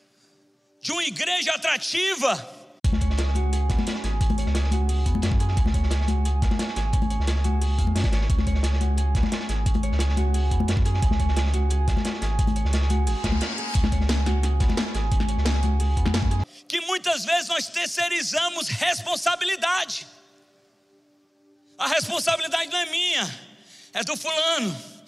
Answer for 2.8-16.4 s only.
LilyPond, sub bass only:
\new Staff \with { instrumentName = "Sub bass" } { \clef bass \time 4/4 \key fis \mixolydian \tempo 4 = 176 cis,8. cis,2 r8. gis,,8~ | gis,,8. cis,4.~ cis,16 e,8 fis,4 | cis,8. cis,2 r8. gis,,8~ | gis,,8. cis,4.~ cis,16 e,8 fis,16 r16 gis,,8 |
cis,8. cis,2 r8. gis,,8~ | gis,,8. cis,4.~ cis,16 e,8 fis,4 | cis,8. cis,2 r8. gis,,8~ | gis,,8. cis,4~ cis,16 gis,,16 r16 cis,8 r4 |
cis,8. cis,2 r8. gis,,8~ | gis,,8. cis,4.~ cis,16 e,8 fis,4 | }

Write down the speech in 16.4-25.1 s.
que muitas vezes nós terceirizamos responsabilidade. A responsabilidade não é minha, é do fulano.